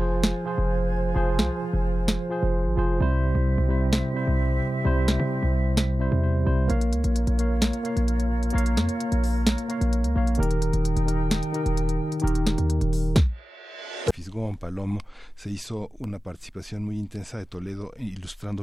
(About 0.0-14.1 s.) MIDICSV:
0, 0, Header, 1, 7, 480
1, 0, Start_track
1, 0, Tempo, 461538
1, 1204, Time_signature, 4, 2, 24, 8
1, 14670, End_track
2, 0, Start_track
2, 0, Title_t, "Flute section"
2, 0, Program_c, 0, 73
2, 0, Note_on_c, 0, 65, 85
2, 0, Note_on_c, 0, 72, 81
2, 0, Note_on_c, 0, 80, 97
2, 3086, Note_off_c, 0, 65, 0
2, 3086, Note_off_c, 0, 72, 0
2, 3086, Note_off_c, 0, 80, 0
2, 3124, Note_on_c, 0, 67, 80
2, 3125, Note_on_c, 0, 60, 87
2, 3125, Note_on_c, 0, 76, 98
2, 6642, Note_off_c, 0, 60, 0
2, 6648, Note_off_c, 0, 76, 0
2, 6659, Note_off_c, 0, 67, 0
2, 6964, Note_on_c, 0, 65, 87
2, 6964, Note_on_c, 0, 70, 80
2, 6964, Note_on_c, 0, 73, 99
2, 10766, Note_off_c, 0, 65, 0
2, 10766, Note_off_c, 0, 73, 0
2, 10804, Note_on_c, 0, 63, 87
2, 10804, Note_on_c, 0, 79, 94
2, 13643, Note_off_c, 0, 70, 0
2, 13655, Note_off_c, 0, 63, 0
2, 13655, Note_off_c, 0, 79, 0
2, 14670, End_track
3, 0, Start_track
3, 0, Title_t, "Synth keys"
3, 0, Program_c, 1, 88
3, 14639, Note_on_c, 1, 70, 101
3, 14670, Note_off_c, 1, 70, 0
3, 14670, End_track
4, 0, Start_track
4, 0, Title_t, "Tine electric piano"
4, 0, Program_c, 2, 4
4, 0, Control_c, 2, 64, 127
4, 0, Note_on_c, 2, 53, 88
4, 0, Note_on_c, 2, 65, 109
4, 0, Note_on_c, 2, 68, 102
4, 0, Note_on_c, 2, 72, 126
4, 3, Note_off_c, 2, 65, 0
4, 3, Note_on_c, 2, 65, 81
4, 11, Note_off_c, 2, 68, 0
4, 11, Note_on_c, 2, 68, 79
4, 20, Note_off_c, 2, 72, 0
4, 20, Note_on_c, 2, 72, 83
4, 438, Note_off_c, 2, 53, 0
4, 442, Note_off_c, 2, 65, 0
4, 447, Note_off_c, 2, 68, 0
4, 451, Note_off_c, 2, 72, 0
4, 466, Note_on_c, 2, 53, 86
4, 475, Note_on_c, 2, 65, 84
4, 484, Note_on_c, 2, 68, 84
4, 492, Note_on_c, 2, 72, 94
4, 1133, Note_off_c, 2, 53, 0
4, 1138, Note_off_c, 2, 65, 0
4, 1142, Note_off_c, 2, 68, 0
4, 1147, Note_off_c, 2, 72, 0
4, 1190, Note_on_c, 2, 53, 117
4, 1199, Note_on_c, 2, 65, 105
4, 1207, Note_on_c, 2, 68, 110
4, 1216, Note_on_c, 2, 72, 127
4, 2075, Note_off_c, 2, 53, 0
4, 2079, Note_off_c, 2, 65, 0
4, 2084, Note_off_c, 2, 68, 0
4, 2088, Note_off_c, 2, 72, 0
4, 2388, Note_on_c, 2, 53, 89
4, 2397, Note_on_c, 2, 65, 83
4, 2405, Note_on_c, 2, 68, 90
4, 2414, Note_on_c, 2, 72, 102
4, 2835, Note_off_c, 2, 53, 0
4, 2839, Note_off_c, 2, 65, 0
4, 2844, Note_off_c, 2, 68, 0
4, 2848, Note_off_c, 2, 72, 0
4, 2872, Note_on_c, 2, 53, 95
4, 2881, Note_on_c, 2, 65, 84
4, 2890, Note_on_c, 2, 68, 82
4, 2899, Note_on_c, 2, 72, 102
4, 3098, Note_off_c, 2, 53, 0
4, 3102, Note_off_c, 2, 65, 0
4, 3106, Note_off_c, 2, 68, 0
4, 3111, Note_off_c, 2, 72, 0
4, 3116, Note_on_c, 2, 48, 119
4, 3125, Note_on_c, 2, 55, 110
4, 3134, Note_on_c, 2, 64, 106
4, 3137, Control_c, 2, 64, 0
4, 3143, Note_on_c, 2, 72, 127
4, 3339, Control_c, 2, 64, 127
4, 3779, Note_off_c, 2, 48, 0
4, 3783, Note_off_c, 2, 55, 0
4, 3787, Note_off_c, 2, 64, 0
4, 3792, Note_off_c, 2, 72, 0
4, 3824, Note_on_c, 2, 48, 84
4, 3833, Note_on_c, 2, 55, 76
4, 3842, Note_on_c, 2, 64, 86
4, 3851, Note_on_c, 2, 72, 92
4, 4273, Note_off_c, 2, 48, 0
4, 4278, Note_off_c, 2, 55, 0
4, 4282, Note_off_c, 2, 64, 0
4, 4287, Note_off_c, 2, 72, 0
4, 4306, Note_on_c, 2, 48, 92
4, 4315, Note_on_c, 2, 55, 73
4, 4324, Note_on_c, 2, 64, 78
4, 4332, Note_on_c, 2, 72, 94
4, 4973, Note_off_c, 2, 48, 0
4, 4978, Note_off_c, 2, 55, 0
4, 4982, Note_off_c, 2, 64, 0
4, 4987, Note_off_c, 2, 72, 0
4, 5033, Note_on_c, 2, 48, 114
4, 5042, Note_on_c, 2, 55, 108
4, 5051, Note_on_c, 2, 64, 103
4, 5060, Note_on_c, 2, 72, 127
4, 5916, Note_off_c, 2, 48, 0
4, 5921, Note_off_c, 2, 55, 0
4, 5925, Note_off_c, 2, 64, 0
4, 5930, Note_off_c, 2, 72, 0
4, 6228, Note_on_c, 2, 48, 84
4, 6237, Note_on_c, 2, 55, 80
4, 6241, Note_on_c, 2, 76, 74
4, 6246, Note_on_c, 2, 64, 77
4, 6255, Note_on_c, 2, 72, 103
4, 6466, Note_off_c, 2, 76, 0
4, 6471, Note_off_c, 2, 72, 0
4, 6483, Note_on_c, 2, 72, 74
4, 6675, Note_off_c, 2, 48, 0
4, 6680, Note_off_c, 2, 55, 0
4, 6684, Note_off_c, 2, 64, 0
4, 6701, Note_on_c, 2, 48, 84
4, 6710, Note_on_c, 2, 55, 88
4, 6715, Note_off_c, 2, 72, 0
4, 6718, Note_on_c, 2, 64, 76
4, 6727, Note_on_c, 2, 72, 102
4, 6932, Note_off_c, 2, 48, 0
4, 6936, Note_off_c, 2, 55, 0
4, 6941, Note_off_c, 2, 64, 0
4, 6945, Note_off_c, 2, 72, 0
4, 6945, Note_on_c, 2, 58, 113
4, 6954, Note_on_c, 2, 70, 108
4, 6962, Note_on_c, 2, 73, 99
4, 6972, Note_on_c, 2, 77, 125
4, 6977, Control_c, 2, 64, 0
4, 7170, Control_c, 2, 64, 127
4, 7613, Note_off_c, 2, 58, 0
4, 7617, Note_off_c, 2, 70, 0
4, 7622, Note_off_c, 2, 73, 0
4, 7626, Note_off_c, 2, 77, 0
4, 7676, Note_on_c, 2, 58, 75
4, 7686, Note_on_c, 2, 70, 76
4, 7694, Note_on_c, 2, 73, 79
4, 7703, Note_on_c, 2, 77, 85
4, 8119, Note_off_c, 2, 58, 0
4, 8124, Note_off_c, 2, 70, 0
4, 8128, Note_off_c, 2, 73, 0
4, 8133, Note_off_c, 2, 77, 0
4, 8149, Note_on_c, 2, 58, 88
4, 8158, Note_on_c, 2, 70, 81
4, 8167, Note_on_c, 2, 73, 76
4, 8176, Note_on_c, 2, 77, 95
4, 8815, Note_off_c, 2, 58, 0
4, 8819, Note_off_c, 2, 70, 0
4, 8824, Note_off_c, 2, 73, 0
4, 8828, Note_off_c, 2, 77, 0
4, 8871, Note_on_c, 2, 58, 117
4, 8879, Note_on_c, 2, 70, 109
4, 8888, Note_on_c, 2, 73, 105
4, 8898, Note_on_c, 2, 77, 127
4, 9755, Note_off_c, 2, 58, 0
4, 9760, Note_off_c, 2, 70, 0
4, 9764, Note_off_c, 2, 73, 0
4, 9769, Note_off_c, 2, 77, 0
4, 10071, Note_on_c, 2, 58, 84
4, 10079, Note_on_c, 2, 70, 76
4, 10089, Note_on_c, 2, 73, 79
4, 10097, Note_on_c, 2, 77, 99
4, 10516, Note_off_c, 2, 58, 0
4, 10521, Note_off_c, 2, 70, 0
4, 10525, Note_off_c, 2, 73, 0
4, 10530, Note_off_c, 2, 77, 0
4, 10558, Note_on_c, 2, 58, 92
4, 10567, Note_on_c, 2, 70, 76
4, 10576, Note_on_c, 2, 73, 80
4, 10585, Note_on_c, 2, 77, 91
4, 10780, Note_off_c, 2, 58, 0
4, 10785, Note_off_c, 2, 70, 0
4, 10789, Note_off_c, 2, 73, 0
4, 10789, Note_on_c, 2, 51, 114
4, 10794, Note_off_c, 2, 77, 0
4, 10798, Note_on_c, 2, 63, 97
4, 10806, Note_on_c, 2, 67, 96
4, 10815, Note_on_c, 2, 70, 119
4, 10816, Control_c, 2, 64, 0
4, 11003, Control_c, 2, 64, 127
4, 11455, Note_off_c, 2, 51, 0
4, 11459, Note_off_c, 2, 63, 0
4, 11464, Note_off_c, 2, 67, 0
4, 11468, Note_off_c, 2, 70, 0
4, 11497, Note_on_c, 2, 51, 81
4, 11506, Note_on_c, 2, 63, 78
4, 11515, Note_on_c, 2, 67, 70
4, 11524, Note_on_c, 2, 70, 98
4, 11950, Note_off_c, 2, 51, 0
4, 11954, Note_off_c, 2, 63, 0
4, 11958, Note_off_c, 2, 67, 0
4, 11963, Note_off_c, 2, 70, 0
4, 11991, Note_on_c, 2, 51, 90
4, 12000, Note_on_c, 2, 63, 78
4, 12008, Note_on_c, 2, 67, 76
4, 12017, Note_on_c, 2, 70, 90
4, 12656, Note_off_c, 2, 51, 0
4, 12660, Note_off_c, 2, 63, 0
4, 12665, Note_off_c, 2, 67, 0
4, 12669, Note_off_c, 2, 70, 0
4, 12704, Note_on_c, 2, 51, 120
4, 12713, Note_on_c, 2, 63, 100
4, 12721, Note_on_c, 2, 67, 98
4, 12730, Note_on_c, 2, 70, 122
4, 13592, Note_off_c, 2, 51, 0
4, 13596, Note_off_c, 2, 63, 0
4, 13601, Note_off_c, 2, 67, 0
4, 13605, Note_off_c, 2, 70, 0
4, 13697, Control_c, 2, 64, 0
4, 14628, Note_on_c, 2, 53, 124
4, 14637, Note_on_c, 2, 65, 114
4, 14670, Note_off_c, 2, 53, 0
4, 14670, Note_off_c, 2, 65, 0
4, 14670, End_track
5, 0, Start_track
5, 0, Title_t, "808-style bass"
5, 0, Program_c, 3, 38
5, 0, Note_on_c, 3, 29, 97
5, 345, Note_off_c, 3, 29, 0
5, 603, Note_on_c, 3, 29, 101
5, 1180, Note_off_c, 3, 29, 0
5, 1203, Note_on_c, 3, 29, 103
5, 1444, Note_on_c, 3, 36, 99
5, 1459, Note_off_c, 3, 29, 0
5, 1558, Note_off_c, 3, 36, 0
5, 1804, Note_on_c, 3, 29, 97
5, 2265, Note_off_c, 3, 29, 0
5, 2524, Note_on_c, 3, 29, 101
5, 2764, Note_on_c, 3, 32, 104
5, 2780, Note_off_c, 3, 29, 0
5, 2878, Note_off_c, 3, 32, 0
5, 2884, Note_on_c, 3, 29, 105
5, 3115, Note_off_c, 3, 29, 0
5, 3124, Note_on_c, 3, 36, 112
5, 3470, Note_off_c, 3, 36, 0
5, 3484, Note_on_c, 3, 36, 99
5, 3714, Note_off_c, 3, 36, 0
5, 3724, Note_on_c, 3, 36, 100
5, 4185, Note_off_c, 3, 36, 0
5, 4444, Note_on_c, 3, 36, 98
5, 4790, Note_off_c, 3, 36, 0
5, 5044, Note_on_c, 3, 36, 108
5, 5390, Note_off_c, 3, 36, 0
5, 5404, Note_on_c, 3, 48, 100
5, 5634, Note_off_c, 3, 48, 0
5, 5644, Note_on_c, 3, 36, 102
5, 6335, Note_off_c, 3, 36, 0
5, 6364, Note_on_c, 3, 40, 95
5, 6709, Note_off_c, 3, 40, 0
5, 6724, Note_on_c, 3, 36, 102
5, 6954, Note_off_c, 3, 36, 0
5, 6964, Note_on_c, 3, 34, 102
5, 7204, Note_on_c, 3, 37, 95
5, 7219, Note_off_c, 3, 34, 0
5, 7318, Note_off_c, 3, 37, 0
5, 7324, Note_on_c, 3, 34, 96
5, 7554, Note_off_c, 3, 34, 0
5, 7563, Note_on_c, 3, 34, 103
5, 8025, Note_off_c, 3, 34, 0
5, 8284, Note_on_c, 3, 34, 98
5, 8860, Note_off_c, 3, 34, 0
5, 8884, Note_on_c, 3, 34, 105
5, 9124, Note_on_c, 3, 41, 101
5, 9140, Note_off_c, 3, 34, 0
5, 9238, Note_off_c, 3, 41, 0
5, 9484, Note_on_c, 3, 34, 99
5, 9945, Note_off_c, 3, 34, 0
5, 10204, Note_on_c, 3, 34, 104
5, 10444, Note_on_c, 3, 37, 103
5, 10460, Note_off_c, 3, 34, 0
5, 10558, Note_off_c, 3, 37, 0
5, 10564, Note_on_c, 3, 34, 101
5, 10794, Note_off_c, 3, 34, 0
5, 10804, Note_on_c, 3, 27, 108
5, 11150, Note_off_c, 3, 27, 0
5, 11164, Note_on_c, 3, 27, 98
5, 11395, Note_off_c, 3, 27, 0
5, 11404, Note_on_c, 3, 27, 103
5, 11865, Note_off_c, 3, 27, 0
5, 12125, Note_on_c, 3, 27, 100
5, 12470, Note_off_c, 3, 27, 0
5, 12725, Note_on_c, 3, 27, 110
5, 13070, Note_off_c, 3, 27, 0
5, 13084, Note_on_c, 3, 39, 95
5, 13315, Note_off_c, 3, 39, 0
5, 13325, Note_on_c, 3, 27, 103
5, 13670, Note_off_c, 3, 27, 0
5, 14670, End_track
6, 0, Start_track
6, 0, Title_t, "Reverse cymbal"
6, 0, Program_c, 4, 119
6, 13684, Note_on_c, 4, 60, 81
6, 14644, Note_off_c, 4, 60, 0
6, 14670, End_track
7, 0, Start_track
7, 0, Title_t, "Drums"
7, 244, Note_on_c, 9, 38, 114
7, 348, Note_off_c, 9, 38, 0
7, 1444, Note_on_c, 9, 38, 95
7, 1548, Note_off_c, 9, 38, 0
7, 2164, Note_on_c, 9, 38, 117
7, 2268, Note_off_c, 9, 38, 0
7, 4084, Note_on_c, 9, 38, 121
7, 4188, Note_off_c, 9, 38, 0
7, 5284, Note_on_c, 9, 38, 93
7, 5388, Note_off_c, 9, 38, 0
7, 6004, Note_on_c, 9, 38, 116
7, 6108, Note_off_c, 9, 38, 0
7, 6964, Note_on_c, 9, 42, 66
7, 7068, Note_off_c, 9, 42, 0
7, 7086, Note_on_c, 9, 42, 65
7, 7190, Note_off_c, 9, 42, 0
7, 7203, Note_on_c, 9, 42, 76
7, 7307, Note_off_c, 9, 42, 0
7, 7322, Note_on_c, 9, 42, 67
7, 7426, Note_off_c, 9, 42, 0
7, 7443, Note_on_c, 9, 42, 81
7, 7547, Note_off_c, 9, 42, 0
7, 7563, Note_on_c, 9, 42, 54
7, 7667, Note_off_c, 9, 42, 0
7, 7684, Note_on_c, 9, 42, 78
7, 7788, Note_off_c, 9, 42, 0
7, 7923, Note_on_c, 9, 38, 118
7, 7924, Note_on_c, 9, 42, 85
7, 8027, Note_off_c, 9, 38, 0
7, 8028, Note_off_c, 9, 42, 0
7, 8043, Note_on_c, 9, 42, 62
7, 8147, Note_off_c, 9, 42, 0
7, 8163, Note_on_c, 9, 42, 68
7, 8267, Note_off_c, 9, 42, 0
7, 8286, Note_on_c, 9, 42, 55
7, 8390, Note_off_c, 9, 42, 0
7, 8404, Note_on_c, 9, 42, 75
7, 8508, Note_off_c, 9, 42, 0
7, 8524, Note_on_c, 9, 42, 63
7, 8628, Note_off_c, 9, 42, 0
7, 8764, Note_on_c, 9, 42, 49
7, 8844, Note_off_c, 9, 42, 0
7, 8844, Note_on_c, 9, 42, 66
7, 8924, Note_off_c, 9, 42, 0
7, 8924, Note_on_c, 9, 42, 81
7, 9006, Note_off_c, 9, 42, 0
7, 9006, Note_on_c, 9, 42, 66
7, 9110, Note_off_c, 9, 42, 0
7, 9124, Note_on_c, 9, 38, 95
7, 9124, Note_on_c, 9, 42, 78
7, 9228, Note_off_c, 9, 38, 0
7, 9228, Note_off_c, 9, 42, 0
7, 9242, Note_on_c, 9, 42, 63
7, 9346, Note_off_c, 9, 42, 0
7, 9365, Note_on_c, 9, 42, 80
7, 9469, Note_off_c, 9, 42, 0
7, 9484, Note_on_c, 9, 42, 56
7, 9588, Note_off_c, 9, 42, 0
7, 9605, Note_on_c, 9, 46, 84
7, 9709, Note_off_c, 9, 46, 0
7, 9844, Note_on_c, 9, 38, 117
7, 9846, Note_on_c, 9, 42, 82
7, 9948, Note_off_c, 9, 38, 0
7, 9950, Note_off_c, 9, 42, 0
7, 9964, Note_on_c, 9, 42, 62
7, 10068, Note_off_c, 9, 42, 0
7, 10084, Note_on_c, 9, 42, 67
7, 10188, Note_off_c, 9, 42, 0
7, 10206, Note_on_c, 9, 42, 54
7, 10310, Note_off_c, 9, 42, 0
7, 10325, Note_on_c, 9, 42, 72
7, 10429, Note_off_c, 9, 42, 0
7, 10444, Note_on_c, 9, 42, 62
7, 10548, Note_off_c, 9, 42, 0
7, 10684, Note_on_c, 9, 42, 49
7, 10764, Note_off_c, 9, 42, 0
7, 10764, Note_on_c, 9, 42, 65
7, 10844, Note_off_c, 9, 42, 0
7, 10844, Note_on_c, 9, 42, 83
7, 10926, Note_off_c, 9, 42, 0
7, 10926, Note_on_c, 9, 42, 64
7, 11030, Note_off_c, 9, 42, 0
7, 11044, Note_on_c, 9, 42, 81
7, 11148, Note_off_c, 9, 42, 0
7, 11163, Note_on_c, 9, 42, 67
7, 11267, Note_off_c, 9, 42, 0
7, 11285, Note_on_c, 9, 42, 79
7, 11389, Note_off_c, 9, 42, 0
7, 11404, Note_on_c, 9, 42, 56
7, 11508, Note_off_c, 9, 42, 0
7, 11526, Note_on_c, 9, 42, 78
7, 11630, Note_off_c, 9, 42, 0
7, 11764, Note_on_c, 9, 38, 113
7, 11766, Note_on_c, 9, 42, 87
7, 11868, Note_off_c, 9, 38, 0
7, 11870, Note_off_c, 9, 42, 0
7, 11884, Note_on_c, 9, 42, 63
7, 11988, Note_off_c, 9, 42, 0
7, 12004, Note_on_c, 9, 42, 66
7, 12108, Note_off_c, 9, 42, 0
7, 12126, Note_on_c, 9, 42, 54
7, 12230, Note_off_c, 9, 42, 0
7, 12245, Note_on_c, 9, 42, 75
7, 12349, Note_off_c, 9, 42, 0
7, 12364, Note_on_c, 9, 42, 60
7, 12468, Note_off_c, 9, 42, 0
7, 12605, Note_on_c, 9, 42, 49
7, 12685, Note_off_c, 9, 42, 0
7, 12685, Note_on_c, 9, 42, 67
7, 12765, Note_off_c, 9, 42, 0
7, 12765, Note_on_c, 9, 42, 84
7, 12846, Note_off_c, 9, 42, 0
7, 12846, Note_on_c, 9, 42, 65
7, 12950, Note_off_c, 9, 42, 0
7, 12964, Note_on_c, 9, 42, 77
7, 12965, Note_on_c, 9, 38, 95
7, 13068, Note_off_c, 9, 42, 0
7, 13069, Note_off_c, 9, 38, 0
7, 13084, Note_on_c, 9, 42, 66
7, 13188, Note_off_c, 9, 42, 0
7, 13205, Note_on_c, 9, 42, 79
7, 13309, Note_off_c, 9, 42, 0
7, 13325, Note_on_c, 9, 42, 53
7, 13429, Note_off_c, 9, 42, 0
7, 13446, Note_on_c, 9, 46, 86
7, 13550, Note_off_c, 9, 46, 0
7, 13685, Note_on_c, 9, 36, 107
7, 13685, Note_on_c, 9, 38, 89
7, 13789, Note_off_c, 9, 36, 0
7, 13789, Note_off_c, 9, 38, 0
7, 14670, End_track
0, 0, End_of_file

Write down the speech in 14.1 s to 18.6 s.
Fisgón, Palomo, se hizo una participación muy intensa de Toledo ilustrando